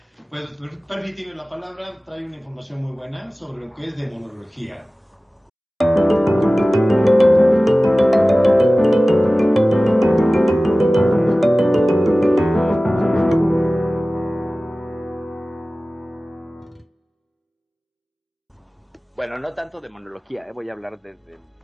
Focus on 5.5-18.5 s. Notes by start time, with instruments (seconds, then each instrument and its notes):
5.80 upright piano E2, kalimba D5
5.95 upright piano G3 D4 E4, kalimba B4
6.10 upright piano G3 D4 E4, kalimba A4
6.26 upright piano B1, kalimba G4
6.42 upright piano G3 D4 E4, kalimba E4
6.58 upright piano G3 D4 E4, kalimba F#4
6.74 upright piano A2, kalimba G4
6.89 upright piano G3 A3 C4, kalimba A4
7.04 upright piano G3 A3 C4, kalimba C5
7.20 upright piano E2, kalimba C5
7.37 upright piano G3 A3 C4
7.52 upright piano G3 A3 C4
7.67 upright piano C3, kalimba A4
7.84 upright piano G3 C4 E4, kalimba G4
7.99 upright piano G3 C4 E4, kalimba C5
8.13 upright piano G2, kalimba E5
8.29 upright piano G3 C4 E4, kalimba D5
8.45 upright piano G3 C4 E4, kalimba C5
8.60 upright piano B2, kalimba B4
8.78 upright piano A3 B3 D4
8.85 kalimba A4
8.93 upright piano A3 B3 D4, kalimba B4
9.08 upright piano F#2, kalimba A4
9.24 upright piano A3 B3 D4
9.39 upright piano A3 B3 D4, kalimba F#4
9.55 upright piano A2, kalimba C5
9.71 upright piano G3 A3 C4, kalimba B4
9.87 upright piano G3 A3 C4, kalimba A4
10.02 upright piano E2, kalimba G4
10.18 upright piano G3 A3 C4, kalimba E4
10.34 upright piano G3 A3 C4, kalimba F#4
10.48 upright piano E2, kalimba G4
10.65 upright piano E3 G3 B3, kalimba A4
10.80 upright piano E3 G3 B3, kalimba B4
10.94 upright piano B1, kalimba B4
11.12 upright piano E3 G3 B3
11.27 upright piano E3 G3 B3
11.43 upright piano B2, kalimba D5
11.59 upright piano F#3 B3 D4, kalimba B4
11.74 upright piano F#3 B3 D4, kalimba A4
11.89 upright piano F#2, kalimba G4
12.06 upright piano F#3 B3 D4, kalimba E4
12.22 upright piano F#3 B3 D4, kalimba F#4
12.37 upright piano E2, kalimba G4
12.54 upright piano G3 B3 E4
12.69 upright piano G3 B3 E4
12.85 upright piano B1
13.01 upright piano G3 B3 E4
13.13 upright piano E2 G3 B3 E4
13.22 upright piano B2
13.31 upright piano E3, kalimba E4
13.41 upright piano G3
13.50 upright piano B3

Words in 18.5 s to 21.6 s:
Bueno, no tanto demonología, eh, voy a hablar de, de,